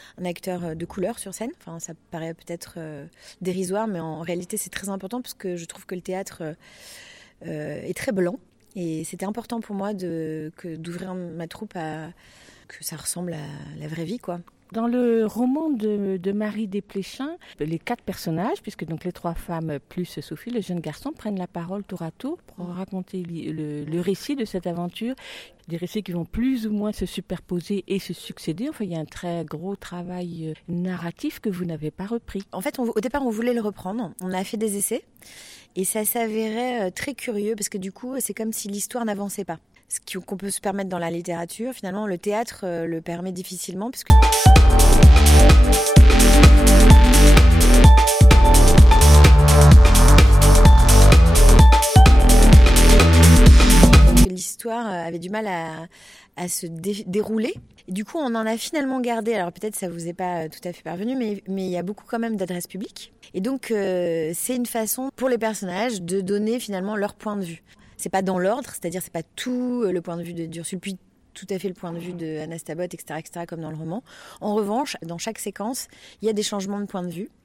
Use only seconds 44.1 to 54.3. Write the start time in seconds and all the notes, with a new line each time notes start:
Already playing: A4 D5 G5
44.10 shaker
44.22 A5, snare, shaker
44.32 closed hi-hat, open hi-hat, shaker
44.46 G5, kick, closed hi-hat, shaker
44.56 E1, kick, snare, closed hi-hat, shaker
44.70 shaker
44.79 closed hi-hat, open hi-hat, shaker
44.93 closed hi-hat, shaker
45.03 D2, kick, closed hi-hat, shaker
45.16 snare, shaker
45.26 closed hi-hat, open hi-hat, shaker
45.39 G1, closed hi-hat, shaker
45.49 kick, snare, closed hi-hat, shaker
45.64 shaker
45.72 snare, closed hi-hat, open hi-hat, shaker
45.86 closed hi-hat, shaker
45.96 E1, kick, closed hi-hat, shaker
46.10 snare, shaker
46.19 closed hi-hat, open hi-hat, shaker
46.33 G1, closed hi-hat, shaker
46.43 kick, snare, closed hi-hat, open hi-hat, shaker
46.57 closed hi-hat, shaker
46.66 snare, closed hi-hat, open hi-hat, shaker
46.80 E1, closed hi-hat, shaker
46.90 A5, kick, closed hi-hat, shaker
47.04 closed hi-hat, shaker
47.13 G1, closed hi-hat, open hi-hat, shaker
47.27 closed hi-hat, shaker
47.37 E2, kick, snare, closed hi-hat, shaker
47.50 closed hi-hat, shaker
47.61 E1, snare, closed hi-hat, open hi-hat, shaker
47.74 closed hi-hat, shaker
47.84 A5, kick, closed hi-hat, shaker
47.97 A5, snare, shaker
48.07 closed hi-hat, open hi-hat, shaker
48.21 kick, closed hi-hat, shaker
48.31 E1 A5, kick, snare, closed hi-hat, shaker
48.44 A5, shaker
48.54 closed hi-hat, open hi-hat, shaker
48.68 closed hi-hat, shaker
48.78 E1, kick, closed hi-hat, shaker
48.91 A5, snare, shaker
49.01 D2, closed hi-hat, open hi-hat, shaker
49.14 closed hi-hat, shaker
49.24 kick, snare, closed hi-hat, shaker
49.38 D2, shaker
49.48 snare, closed hi-hat, open hi-hat, shaker
49.61 closed hi-hat, shaker
49.71 E1, kick, closed hi-hat, shaker
49.85 snare, shaker
49.95 closed hi-hat, open hi-hat, shaker
50.08 G1, closed hi-hat, shaker
50.18 kick, snare, closed hi-hat, open hi-hat, shaker
50.31 closed hi-hat, shaker
50.41 snare, closed hi-hat, open hi-hat, shaker
50.55 E1, closed hi-hat, shaker
50.65 A5, kick, closed hi-hat, shaker
50.78 closed hi-hat, shaker
50.89 G1, closed hi-hat, open hi-hat, shaker
51.02 closed hi-hat, shaker
51.10 E2 A5, kick, snare, closed hi-hat, shaker
51.26 closed hi-hat, shaker
51.35 E1, snare, closed hi-hat, open hi-hat, shaker
51.49 closed hi-hat, shaker
51.59 A5, kick, closed hi-hat, shaker
51.72 A5, snare, shaker
51.82 open hi-hat, shaker
51.96 G5, kick, closed hi-hat, shaker
52.06 E1, kick, snare, closed hi-hat, shaker
52.20 shaker
52.29 closed hi-hat, open hi-hat, shaker
52.43 closed hi-hat, shaker
52.53 E1, kick, snare, closed hi-hat, shaker
52.66 snare, shaker
52.76 snare, closed hi-hat, open hi-hat, shaker
52.89 E1, snare, closed hi-hat, shaker
53.00 E2, snare, closed hi-hat, shaker
53.13 snare, closed hi-hat, shaker
53.23 snare, closed hi-hat, open hi-hat, shaker
53.36 E1, closed hi-hat, shaker
53.46 E1 E3 F#3 G3, kick, closed hi-hat, crash, shaker
53.60 snare, shaker
53.70 closed hi-hat, open hi-hat, shaker
53.83 G1, closed hi-hat, shaker
53.93 kick, snare, closed hi-hat, open hi-hat, shaker
54.07 closed hi-hat, shaker
54.17 snare, closed hi-hat, open hi-hat, shaker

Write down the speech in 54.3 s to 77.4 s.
l'histoire euh, avait du mal à, se dé- dérouler. Du coup, on en a finalement gardé. Alors peut-être ça vous est pas euh, tout à fait parvenu, mais il y a beaucoup quand même d'adresses publiques. Et donc, c'est une façon pour les personnages de donner finalement leur point de vue. C'est pas dans l'ordre, c'est-à-dire c'est pas tout le point de vue de d'Ursule, tout à fait le point de vue de Anastabot, etc., etc., comme dans le roman. En revanche, dans chaque séquence, il y a des changements de point de vue.